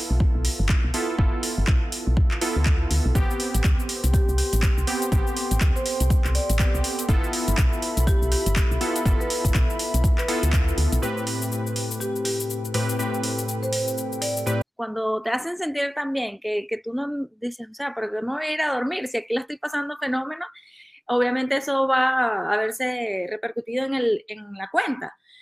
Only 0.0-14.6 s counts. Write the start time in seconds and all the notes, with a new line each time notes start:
Already playing: B3 E4 F4 A4
0.10 B1
0.20 kick
0.35 B1
0.45 open hi-hat
0.59 G1
0.69 kick, clap
0.84 B1
0.94 B3 E4 F4 A4, open hi-hat
1.18 G1 B3 E4 F4 A4, kick
1.43 open hi-hat
1.58 G1
1.67 B1, kick, clap
1.92 open hi-hat
2.07 B1
2.17 kick
2.31 clap
2.41 B3 E4 F4 A4, open hi-hat
2.56 D2
2.66 kick, clap
2.91 D2, open hi-hat
3.05 B1
3.15 A1 B3 C4 G4 A4 G5 C6, kick, closed hi-hat, cabasa
3.31 cabasa
3.40 open hi-hat
3.54 A1, closed hi-hat, cabasa
3.64 D2, kick, clap, closed hi-hat, cabasa
3.80 cabasa
3.89 open hi-hat
4.04 C2, closed hi-hat, cabasa
4.13 G4, kick, closed hi-hat, cabasa
4.28 C2, cabasa
4.38 G4, open hi-hat
4.53 A1, closed hi-hat, cabasa
4.62 kick, clap, closed hi-hat, cabasa
4.77 C2, cabasa
4.87 B3 C4 G4, open hi-hat
5.02 closed hi-hat, cabasa
5.12 A1 B3 C4 G4, kick, closed hi-hat, cabasa
5.27 cabasa
5.37 open hi-hat
5.51 A1, closed hi-hat, cabasa
5.61 D2, kick, clap, closed hi-hat, cabasa
5.76 C5, cabasa
5.86 C5, open hi-hat
6.00 C2, closed hi-hat, cabasa
6.10 kick, closed hi-hat, cabasa
6.24 C2, clap, cabasa
6.35 D5, open hi-hat
6.50 A1, closed hi-hat, cabasa
6.59 B3 C4 G4 D5, kick, clap, closed hi-hat, cabasa
6.74 C2, cabasa
6.84 open hi-hat
6.99 closed hi-hat, cabasa
7.08 G1 B3 E4 F4 A4 E5 B5, kick, closed hi-hat, cabasa
7.24 cabasa
7.33 open hi-hat
7.48 G1, closed hi-hat, cabasa
7.57 B1, kick, clap, closed hi-hat, cabasa
7.73 cabasa
7.82 open hi-hat
7.97 B1, closed hi-hat, cabasa
8.07 G4, kick, closed hi-hat, cabasa
8.22 B1, cabasa
8.32 G4, open hi-hat
8.46 G1, closed hi-hat, cabasa
8.56 kick, clap, closed hi-hat, cabasa
8.71 B1, cabasa
8.81 B3 E4 F4 A4, open hi-hat
8.96 closed hi-hat, cabasa
9.05 G1 B3 E4 F4 A4, kick, closed hi-hat, cabasa
9.20 B4, cabasa
9.30 open hi-hat
9.45 G1, kick, closed hi-hat, cabasa
9.54 B1, kick, clap, closed hi-hat, cabasa
9.70 cabasa
9.79 open hi-hat
9.94 B1, closed hi-hat, cabasa
10.04 kick, closed hi-hat, cabasa
10.18 B4, clap, cabasa
10.28 B3 E4 F4 A4, open hi-hat
10.43 D2, closed hi-hat, cabasa
10.53 kick, clap, closed hi-hat, cabasa
10.68 cabasa
10.78 D2, open hi-hat
10.92 B1, closed hi-hat, cabasa
11.02 A2 C4 G4 A4 B4 G5, cabasa
11.18 cabasa
11.27 open hi-hat
11.42 cabasa
11.52 cabasa
11.67 cabasa
11.76 open hi-hat
11.91 cabasa
12.00 G4, cabasa
12.16 cabasa
12.25 G4, open hi-hat
12.40 cabasa
12.50 cabasa
12.65 cabasa
12.74 A2 C4 G4 B4, open hi-hat
12.89 cabasa
12.98 A2 C4 G4 B4, cabasa
13.14 cabasa
13.24 open hi-hat
13.39 cabasa
13.49 cabasa
13.63 C5, cabasa
13.72 C5, open hi-hat
13.88 cabasa
13.98 cabasa
14.12 cabasa
14.22 D5, open hi-hat
14.37 cabasa
14.46 A2 C4 G4 B4 D5, cabasa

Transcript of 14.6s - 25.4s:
Cuando te hacen sentir tan bien que, que tú no dices, o sea, ¿por qué me voy a ir a dormir? Si aquí la estoy pasando fenómeno, obviamente eso va a verse repercutido en, el, en la cuenta.